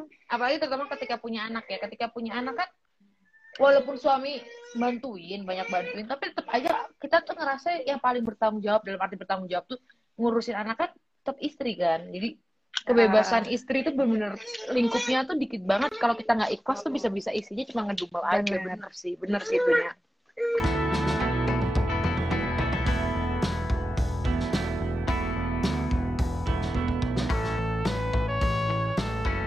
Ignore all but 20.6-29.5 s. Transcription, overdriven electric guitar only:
X:1
M:4/4
L:1/16
Q:1/4=108
K:Emix
V:1 name="Overdriven electric guitar"
[E,,B,,E,A,B,E]2 [E,A,B,E]2 [E,,B,,E,A,B,E] [E,A,B,E]2 [E,A,B,E]2 [E,A,B,E]2 [E,A,B,E] [E,,B,,E,A,B,E] [E,A,B,E] [E,A,B,E] [E,A,B,E] | [E,,B,,E,A,B,E]8- [E,,B,,E,A,B,E]2 [E,,B,,E,A,B,E]2 [E,,B,,E,A,B,E]4 | [E,,B,,E,A,B,E]8- [E,,B,,E,A,B,E]2 [E,,B,,E,A,B,E]2 [E,,B,,E,A,B,E]4 | A,,4 C2 E,2 G,2 E,2 G,2 E2 |]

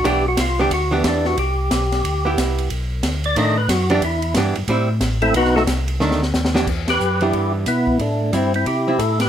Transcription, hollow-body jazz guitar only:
X:1
M:4/4
L:1/8
Q:"Swing" 1/4=181
K:Em
V:1 name="Hollow-body jazz guitar"
[E,B,DG] z2 [E,B,DG] z [E,B,DG]3 | z4 z [B,EG]3 | z4 [^D,A,=D] z2 [E,B,DG] | z2 [E,B,DG] z [G,CE] z3 |
z4 [^D,A,=D] z2 [E,B,DG] | z3 [E,B,DG]3 z2 | z2 [G,CE] z2 [G,CE] z2 |]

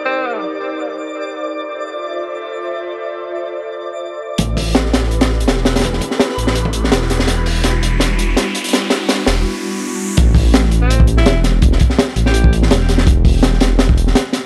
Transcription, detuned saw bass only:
X:1
M:4/4
L:1/8
Q:"Swing 16ths" 1/4=166
K:Am
V:1 name="Detuned saw bass" clef=bass
z8 | z8 | z8 | A,,,3 A,,,3 E,,,2- |
E,,, z2 A,,,3 E,,,2 | E,,,3 E,,,3 z2 | z3 E,,, z4 | A,,,3 A,,,3 E,,,2- |
E,,, z2 A,,,3 E,,,2 | E,,,3 E,,,3 z2 |]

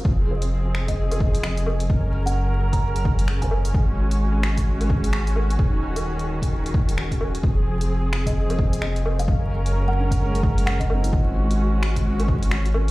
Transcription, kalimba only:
X:1
M:4/4
L:1/16
Q:"Swing 16ths" 1/4=130
K:Fphr
V:1 name="Kalimba"
z6 z e2 z3 e2 z2 | z3 g2 z2 b2 z4 a3 | z16 | z16 |
z6 z e2 z3 e2 z f | z4 z g2 z4 z g e3 | z16 |]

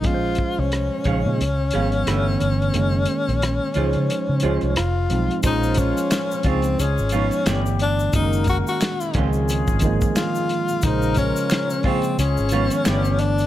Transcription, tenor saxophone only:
X:1
M:4/4
L:1/16
Q:"Swing 16ths" 1/4=89
K:Bbm
V:1 name="Tenor saxophone"
F3 D12- D- | D12 F4 | E2 D4 C2 D6 =D2 | E2 G G4 z4 z F4 |
E2 D4 C2 D6 =D2 |]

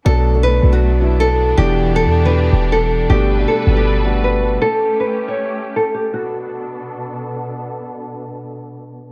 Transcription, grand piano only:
X:1
M:4/4
L:1/16
Q:1/4=158
K:Bm
V:1 name="Grand piano"
[B,,F,DA]2 z [B,,F,DA]2 z [B,,F,DA]3 z [B,,F,DE]4 z2 | [B,,E,DG]4- [B,,E,DG] z2 [B,,E,DG]4- [B,,E,DG] z4 | [B,,A,DG]2 z [B,,A,DG]2 z [B,,A,DG]3 z [B,,A,DF]4 z2 | z16 |
z16 | z16 |]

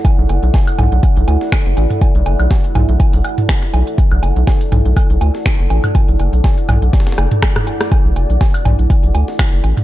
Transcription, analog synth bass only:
X:1
M:4/4
L:1/16
Q:"Swing 16ths" 1/4=122
K:Bm
V:1 name="Analog synth bass" clef=bass
z B,,, F,,, B,,, z2 B,,, B,,, z B,,, D,, z2 F,,, A,,, z | z B,,, F,,, B,,, z2 B,,, B,,, z B,,, z4 B,,, z | z B,,, F,,, B,,, z2 B,,, B,,, z B,,, D,, z2 F,,, A,,, z | z B,,, F,,, B,,, z2 B,,, B,,, z2 F,,, z4 z |
z B,,, F,,, B,,, z2 B,,, B,,, z B,,, D,, z2 F,,, A,,, z |]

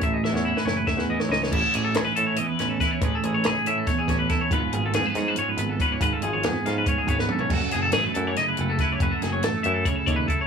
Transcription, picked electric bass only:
X:1
M:7/8
L:1/16
Q:1/4=140
K:C#m
V:1 name="Picked electric bass" clef=bass
A,,,3 E,,2 z F,,,3 E,,2 z C,,2 | A,,, z A,,,2 C,, z A,,2 z2 A,,,2 z2 | A,,, z A,,,2 C,, z A,,2 z2 A,,,2 z2 | G,,, z G,,,2 ^E,, z G,,2 z2 G,,,2 z2 |
G,,, z G,,,2 ^E,, z G,,2 z2 G,,,2 z2 | F,,, z F,,,2 A,,, z F,,2 z2 F,,,2 z2 | F,,, z F,,,2 A,,, z F,,2 z2 D,,2 z2 |]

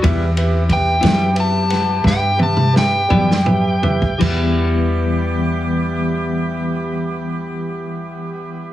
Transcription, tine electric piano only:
X:1
M:12/8
L:1/8
Q:3/8=53
K:Em
V:1 name="Tine electric piano"
[GBe] [GBe] [GBe] [GBe] [GBe] [GBf] [GBe] [GBe] [GBe] [GBd] [GBe] [GBe] | [GBe]12 |]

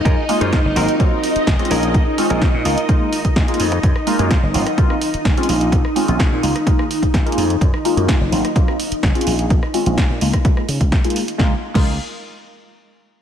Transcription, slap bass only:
X:1
M:4/4
L:1/16
Q:1/4=127
K:Db
V:1 name="Slap bass" clef=bass
G,, z2 G,, z G,,, A,,, z4 z G,,, z B,,, z | B,,, z2 B,,, z B,, D,, z4 z B,,, z F,, z | G,, z2 G,, z G,,, A,,, z4 z G,,, z B,,, z | B,,, z2 B,,, z B,, D,, z4 z B,,, z F,, z |
G,, z2 G,, z G,,, A,,, z4 z G,,, z B,,, z | B,,, z2 B,,, z B,, D,, z3 D, D,, z4 | D,, z2 D,,2 z8 z3 |]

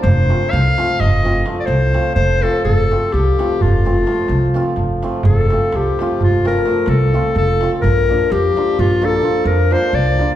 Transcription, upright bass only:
X:1
M:11/8
L:1/8
Q:1/4=127
K:F
V:1 name="Upright bass" clef=bass
F,,,2 C,, z F,,,3 C,,2 F,,,2 | F,,,2 C,, z F,,,3 C,,2 F,,,2 | F,,,2 C,, z F,,,3 C,,2 F,,,2 | B,,,2 F,, z B,,,3 F,,2 C,,2 |]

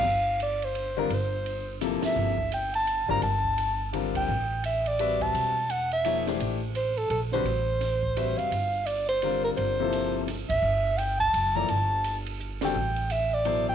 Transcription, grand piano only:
X:1
M:3/4
L:1/8
Q:"Swing" 1/4=170
K:Gdor
V:1 name="Grand piano"
z4 z [D,G,CFB] | z4 [C,F,B,EA]2- | [C,F,B,EA] z4 [D,G,CFB] | z4 [D,G,CFB]2 |
z4 [G,C^F=Be]2- | [G,C^F=Be] z3 [=F,_B,_E_A^c] [=E,=A,DG=c]- | [E,A,DGc] z4 [D,G,C^F=B] | z4 [G,C^F=Be]2 |
z4 [D,G,CFB]2- | [D,G,CFB] [C,F,B,EA]3 z2 | z4 z [F,B,EAd] | z4 z [D,G,C^FA] |
z4 [=B,,^F,EAc]2 |]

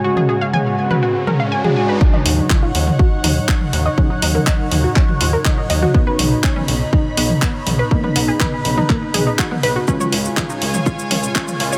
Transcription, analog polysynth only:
X:1
M:4/4
L:1/16
Q:1/4=122
K:Ebm
V:1 name="Analog polysynth" clef=bass
[D,A,G]6 [D,A,G]6- [D,A,G] [D,A,G] [D,A,G]2 | [D,G,E]6 [D,G,E]8- [D,G,E]2 | [D,G,E]6 [D,G,E]8- [D,G,E]2 | [^C,=B,^D]6 [C,B,D]8- [C,B,D]2 |
[^C,=B,^D]6 [C,B,D]8- [C,B,D]2 | [D,A,F]6 [D,A,F]8- [D,A,F]2 |]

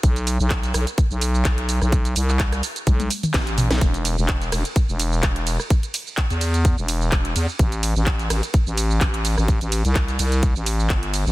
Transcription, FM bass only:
X:1
M:4/4
L:1/16
Q:"Swing 16ths" 1/4=127
K:Ador
V:1 name="FM bass" clef=bass
B,,,3 B,,,3 B,,, z2 B,,,3 B,,,3 B,,,- | B,,,2 C,,4 z2 B,,,2 z2 A,,,3 B,,, | E,,,3 E,,,3 E,,, z2 E,,,3 E,,,3 z | z4 z E,,4 E,,,3 E,,,2 E,, z |
A,,,3 A,,,3 A,,, z2 A,,,3 A,,,3 A,,,- | A,,, A,,,2 C,,3 C,,3 A,,,3 G,,,3 A,,, |]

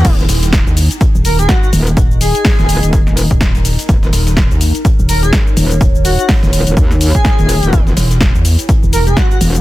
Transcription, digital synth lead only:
X:1
M:4/4
L:1/16
Q:"Swing 16ths" 1/4=125
K:Ebphr
V:1 name="Digital synth lead"
z8 z2 B A G G z2 | z2 A6 z8 | z8 z2 B A z4 | z2 G G z6 z A4- A |
z8 z2 B ^G _G G z2 |]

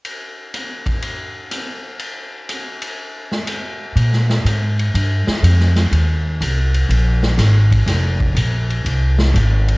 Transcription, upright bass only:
X:1
M:4/4
L:1/8
Q:"Swing" 1/4=122
K:Cphr
V:1 name="Upright bass" clef=bass
z8 | z8 | B,,2 A,,2 G,, z F,,2 | E,,2 C,,2 B,,,2 A,,,2 |
F,,,2 B,,,2 C,,2 A,,,2 |]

